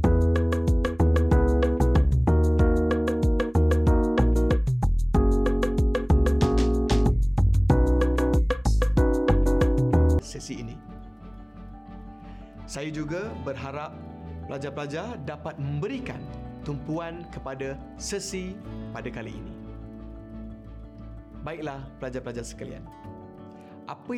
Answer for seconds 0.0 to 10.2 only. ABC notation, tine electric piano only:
X:1
M:4/4
L:1/16
Q:1/4=94
K:B
V:1 name="Tine electric piano"
[B,EGB]6 [B,EGB]2 [B,EGB]3 [B,EGB] z2 [A,DFA]2 | [A,DFA]6 [A,DFA]2 [A,DFA]3 [A,DFA] z4 | [A,CFG]6 [A,CFG]2 [A,CFG]3 [A,CFG] z4 | [CDFB]3 [CDFB] z4 [CDFB]3 [CDFB]3 [CDFB]2 |]